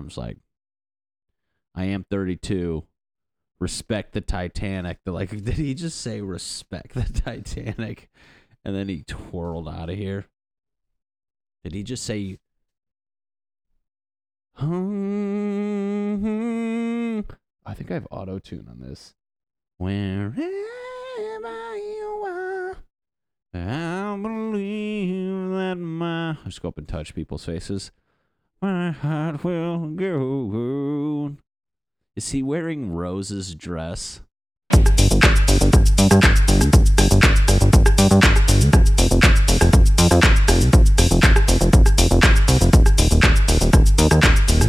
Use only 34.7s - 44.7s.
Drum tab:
HH |--o---o---o---o-|--o---o---o---o-|--o---o---o---o-|--o---o---o---o-|
SH |xxxxxxxxxxxxxxxx|xxxxxxxxxxxxxxxx|xxxxxxxxxxxxxxxx|xxxxxxxxxxxxxxxx|
CP |----x-------x---|----x-------x---|----x-------x---|----x-------x---|
SD |-r--r---r--r---r|--r---r--r---r--|r---r--r---r--r-|--r--r---r--r---|
BD |o---o---o---o---|o---o---o---o---|o---o---o---o---|o---o---o---o---|

HH |--o---o---o---o-|
SH |xxxxxxxxxxxxxxxx|
CP |----x-------x---|
SD |-r--r---r--r---r|
BD |o---o---o---o---|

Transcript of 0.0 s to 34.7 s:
I'm just like, I am 32. Respect the Titanic. They're like, did he just say respect the Titanic? And then he twirled out of here. Did he just say Hmm. I think I have auto tune on this. Wherever you are, I believe that my. I just go up and touch people's faces. My heart will go. Is he wearing Rose's dress?